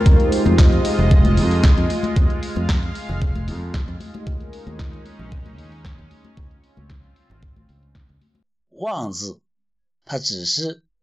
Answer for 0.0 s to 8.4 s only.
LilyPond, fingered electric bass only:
\new Staff \with { instrumentName = "Fingered electric bass" } { \clef bass \time 4/4 \key f \minor \tempo 4 = 114 f,16 r8 f,8 r8 f,,8. f,8 r16 f,16 r8 | f,16 r8 f,8 r8 f,,8. f,8 r16 f,16 r8 | ees,16 r8 ees,8 r8 bes,,8. ees,8 r16 ees,16 r8 | des,16 r8 des,8 r8 aes,,8 r16 des,8 r16 des,16 r8 | }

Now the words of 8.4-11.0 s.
忘字，它只是